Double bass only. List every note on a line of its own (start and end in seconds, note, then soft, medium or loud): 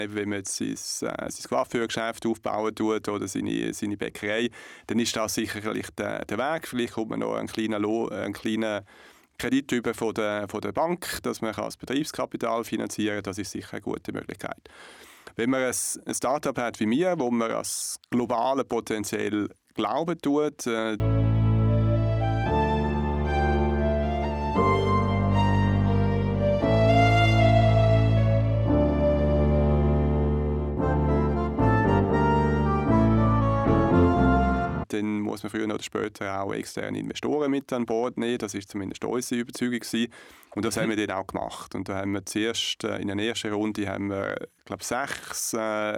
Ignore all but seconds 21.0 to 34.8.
21.00 22.36 A1 medium
22.46 24.45 D2 medium
24.55 26.51 G1 medium
26.62 28.58 A1 loud
28.68 30.69 D2 medium
30.79 31.54 D2 medium
31.58 31.80 A1 medium
31.84 32.06 G1 medium
32.10 32.84 D2 medium
32.87 33.61 A1 medium
33.65 33.87 E1 medium
33.91 34.13 F2 medium
34.17 34.67 C2 medium
34.67 34.84 D#2 medium